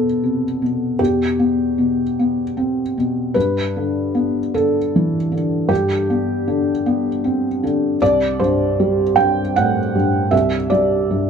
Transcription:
felt piano
Already playing: E2 B2 B3 A4 B4
0.23 C3
0.62 B2
0.99 E2 G4
1.39 B3
1.78 B2
2.19 B3
2.57 C4
2.98 B2
3.34 G2 B4
3.76 D3
4.15 B3
4.54 D3 A4
4.96 E3
5.32 D3
5.69 G2 G4
6.10 B3
6.48 D3
6.86 B3
7.24 C4
7.63 D3
8.02 C2 D5
8.40 G2 C5
8.80 G3
9.16 G2 G5
9.56 A2 F#5
9.95 G2
10.31 C2 E5
10.70 G3 D5
11.11 G2

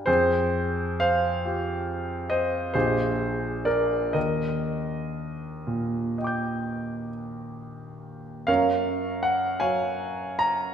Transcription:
grand piano
0.06 F2 G#4 C5
1.00 C5 F5
1.45 F4 G4
2.30 C5 D#5
2.74 A#1 F4 G4 G#4 C5
3.65 A#4 D5
4.13 D#2 A#4 D#5
5.67 A#2
6.18 D#5 G5
6.24 D6 G6
8.47 F#2 A#4 C#5 F5
9.23 F#5
9.60 F#3 C#5 F5 G#5
10.39 A#5

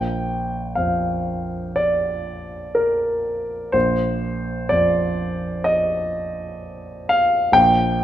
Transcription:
grand piano
Already playing: A#1 G5
0.75 F2 F5
1.76 D5
2.75 A#4
3.72 A#1 C5
4.69 F2 D5
5.64 D#5
7.09 F5
7.52 A#1 G5

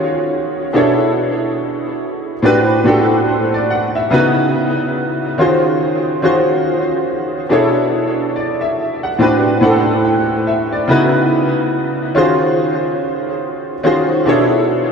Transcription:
grand piano
Already playing: D#3 C#4 F4 F#4 G#4 C5 C#5
0.73 B2 D4 E4 G#4 A4 C#5
2.42 A2 C4 D4 F#4 G4 B4
2.84 A2 C4 D4 F#4 G4 A4
3.28 C5
3.54 D5
3.70 F#5
3.95 E5
4.10 C#3 B3 D#4 E4 F#4 B4
5.38 D#3 C#4 F4 F#4 G#4 C5
6.22 D#3 C#4 F4 F#4 G#4 C5
7.49 B2 D4 E4 G#4 A4 C#5
8.36 D5
8.61 E5
9.03 F#5
9.18 A2 C4 D4 F#4 G4 B4
9.61 A2 C4 D4 G4 A4 F#5
10.05 G5
10.47 E5
10.72 D5
10.88 C#3 B3 D#4 E4 F#4 B4
12.15 D#3 C#4 F4 F#4 G#4 C5
13.83 D#3 C#4 F4 F#4 G#4 C5
14.26 B2 D4 E4 G#4 A4 C#5

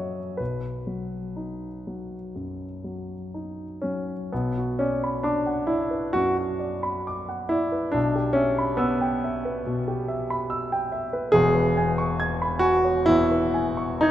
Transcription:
grand piano
Already playing: F#2 F#3 C#4 C#5 D#5 E5 F#5
0.37 B1 B4
0.87 F#3
1.36 D#4
1.87 F#3
2.36 F#2
2.84 F#3
3.34 D#4
3.82 F#3 C#4
4.32 B1 B3
4.58 F#4
4.79 C#4 D5
5.04 B5
5.23 D4 D6
5.46 F#5
5.67 E4 D5
5.91 B4
6.13 F#2 F#4
6.59 D5
6.83 B5
7.07 D6
7.29 F#5
7.49 E4 D5
7.72 B4
7.92 B1 D4
8.15 G4
8.33 C#4 E5
8.58 B5
8.77 B3 E6
9.01 G5
9.24 E5
9.45 B4
9.66 B2
9.88 G4
10.08 E5
10.30 B5
10.50 E6
10.72 G5
10.92 E5
11.13 B4
11.32 E1 E2 G#4
11.55 B4
11.77 G#5
11.98 C#6
12.20 G#6
12.42 B5
12.59 F#4 G#5
12.85 C#5
13.06 E2 E4
13.31 B4
13.54 G#5
13.77 C#6
14.01 D#4 G#6

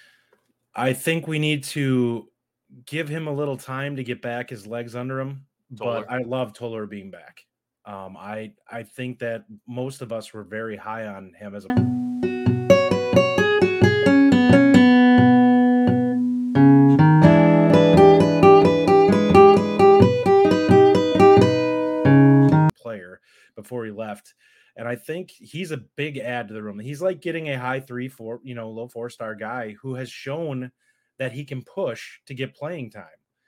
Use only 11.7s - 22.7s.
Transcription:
steel-string acoustic guitar
11.77 B2
12.23 F#4
12.46 B2
12.70 C#5
12.91 B4
13.13 B2 C#5
13.38 G#4
13.62 F#4
13.82 B2 G#4
14.06 C#4
14.32 B3
14.49 B2 C#4
14.74 B3
15.18 B2
15.87 B2
16.55 C#3
16.99 D#3
17.22 E2 E3 G#3 D4 E4
17.70 D4 B4
17.93 E2
17.97 G4
18.20 B4
18.43 G4
18.62 E2 B4
18.88 G4
19.08 G#3
19.12 B4
19.29 E2
19.34 G4
19.57 B4
19.79 G4
20.00 B2 B4
20.26 G4
20.45 D#4
20.51 B4
20.69 B2 G4
20.95 B4
21.15 D#4
21.19 G4
21.37 B2
21.41 B4
22.05 C#3
22.52 D#3

